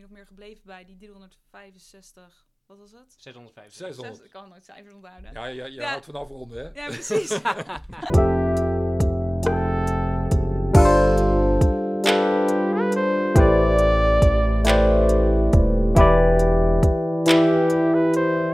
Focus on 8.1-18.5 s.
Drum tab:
CC |------|x-----|------|------|
HH |xxxxxx|xxxxxx|xxxxxx|xxxxxx|
CP |------|---x--|---x--|---x--|
SD |---r--|------|------|------|
BD |o-o--o|o-o---|o-o--o|o-o---|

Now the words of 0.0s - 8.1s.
of meer gebleven bij die 365, wat was het? 650. 600. Zes- ik kan nooit cijfers onthouden. Ja, je, je Ja. houdt van afronden, hè? Ja, precies.